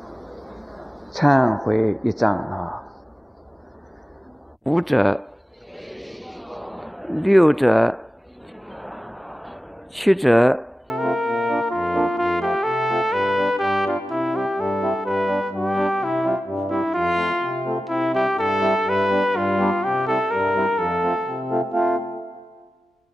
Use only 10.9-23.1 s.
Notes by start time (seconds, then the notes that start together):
Already playing: C3
10.98 A#4
11.03 A3 C4 F4
11.25 A#2
11.49 A#3 D4 F4
11.71 F2 F4
11.95 A#3 D4 F4
12.18 F2 F4
12.41 A3 C4 F4 G4
12.63 C3 A4
12.90 A3 C4 F4
13.11 G2 B4
13.37 G3 B3 D4
13.59 G2 G4
13.84 G3 B3 D4 F4
14.09 C3 E4
14.33 G3 C4 E4 G4
14.57 G2 A4
14.82 G3 C4 E4
15.05 G2 B4
15.27 G3 B3 D4
15.51 G2
15.56 G4
15.75 G3 B3 D4
16.00 C3 E4
16.24 G3 C4 E4 F4
16.46 G2
16.70 G3 C4 E4
16.94 F2 F4
17.17 A3 C4 F4
17.42 C3
17.66 A3 C4 F4
17.88 C3 E4
18.13 G3 C4 E4 G4
18.36 G2 A4
18.61 G3 C4 E4
18.85 G2
18.89 B4
19.10 G3 B3 D4
19.35 G2 F4
19.59 G3 B3 D4
19.84 C3 G4
20.07 G3 C4 E4 A4
20.31 G2 A#4
20.56 G3 C4 E4
20.78 F2 A4
21.03 A3 C4 F4
21.25 C3
21.51 A3 C4 F4
21.73 A3 C4 F4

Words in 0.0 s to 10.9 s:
忏悔一丈啊，五者。六者，七者，